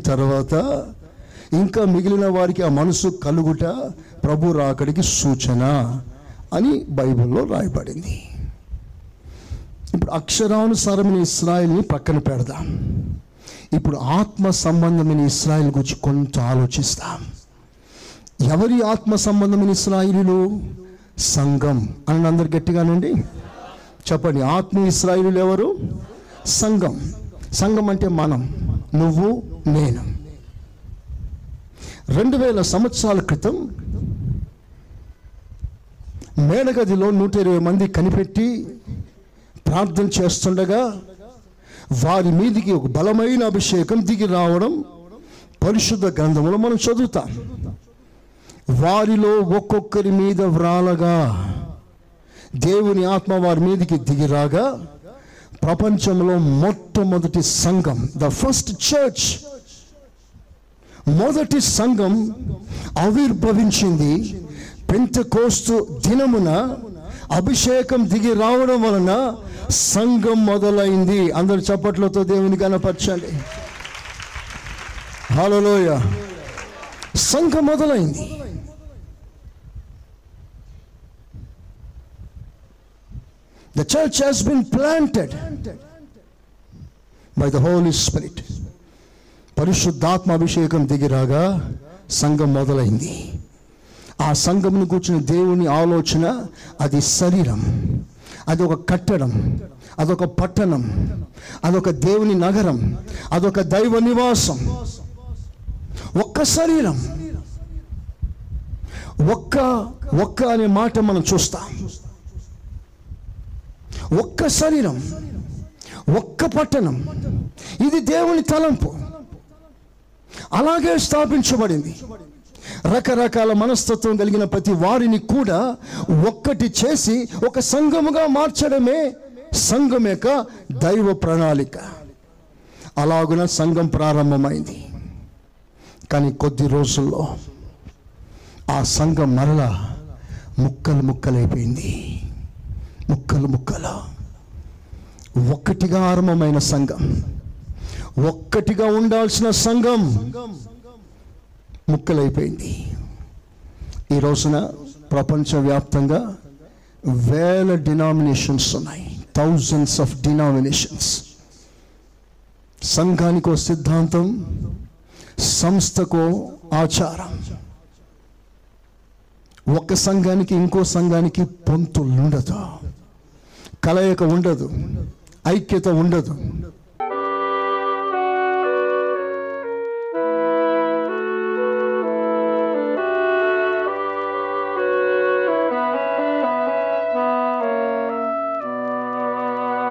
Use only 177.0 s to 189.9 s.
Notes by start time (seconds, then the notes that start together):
Already playing: E2
177.09 F#2 G4 B4 D5
178.12 F#4 D5 F#5
178.63 B4 D5
179.14 F#2 A#4 C#5
179.63 A#4
180.12 D2 E4 B4
181.08 F#4 A4
181.57 B4
182.03 E4 B4
182.75 D4
182.96 G2 F#4 G4 E5
183.42 A4
183.86 G4 B4 D5
184.33 C#5
184.77 F#4 B4 C#5
185.47 E4
185.68 B3 B4 E5
185.94 C#4
186.18 D4
186.43 B3
186.67 C#4
187.14 B3
187.60 F#2 A#3 C#5
188.09 E5
188.60 B2 B3 D5
189.69 F#5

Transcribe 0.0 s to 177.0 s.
తర్వాత ఇంకా మిగిలిన వారికి ఆ మనసు కలుగుట ప్రభు రాకడికి సూచన. అని బైబిల్లో రాయబడింది. ఇప్పుడు అక్షరానుసారమైన ఇస్రాయల్ని పక్కన పెడదాం. ఇప్పుడు ఆత్మ సంబంధమైన ఇస్రాయిల్ గురించి కొంత ఆలోచిస్తాం. ఎవరి ఆత్మ సంబంధమైన ఇస్రాయిలు సంఘం. అని అందరు గట్టిగానండి చెప్పండి ఆత్మ ఇస్రాయిలు ఎవరు? సంఘం. సంఘం అంటే మనం. నువ్వు నేను. రెండు వేల సంవత్సరాల క్రితం మేడగదిలో నూట ఇరవై మంది కనిపెట్టి ప్రార్థన చేస్తుండగా వారి మీదికి ఒక బలమైన అభిషేకం దిగి రావడం పరిశుద్ధ గ్రంథంలో మనం చదువుతాం. వారిలో ఒక్కొక్కరి మీద వ్రాలగా దేవుని ఆత్మ వారి మీదకి దిగిరాగా ప్రపంచంలో మొట్టమొదటి సంఘం ద ఫస్ట్ చర్చ్ మొదటి సంఘం ఆవిర్భవించింది పెంతకోస్తు దినమున అభిషేకం దిగి రావడం వలన సంఘం మొదలైంది. అందరు చప్పట్లతో దేవుని కనపరచండి హలోయ సంఘం మొదలైంది. The church has been planted by the Holy Spirit పరిశుద్ధాత్మ అభిషేకం దిగిరాగా సంఘం మొదలైంది. ఆ సంఘమును కూర్చున్న దేవుని ఆలోచన అది శరీరం. అది ఒక కట్టడం. అదొక పట్టణం. అదొక దేవుని నగరం. అదొక దైవ నివాసం. ఒక్క శరీరం. ఒక్క ఒక్క అనే మాట మనం చూస్తాం. ఒక్క శరీరం. ఒక్క పట్టణం. ఇది దేవుని తలంపు. అలాగే స్థాపించబడింది. రకరకాల మనస్తత్వం కలిగిన ప్రతి వారిని కూడా ఒక్కటి చేసి ఒక సంఘముగా మార్చడమే సంఘం యొక్క దైవ ప్రణాళిక. అలాగున సంఘం ప్రారంభమైంది. కానీ కొద్ది రోజుల్లో ఆ సంఘం మరలా ముక్కలు ముక్కలైపోయింది. ముక్కలు ముక్కలు. ఒక్కటిగా ఆరంభమైన సంఘం. ఒక్కటిగా ఉండాల్సిన సంఘం. ముక్కలైపోయింది. ఈ రోజున ప్రపంచవ్యాప్తంగా వేల డినామినేషన్స్ ఉన్నాయి. Thousands of denominations. సంఘానికో సిద్ధాంతం సంస్థకో ఆచారం. ఒక సంఘానికి ఇంకో సంఘానికి పొంతులు ఉండదు. కలయిక ఉండదు. ఐక్యత ఉండదు.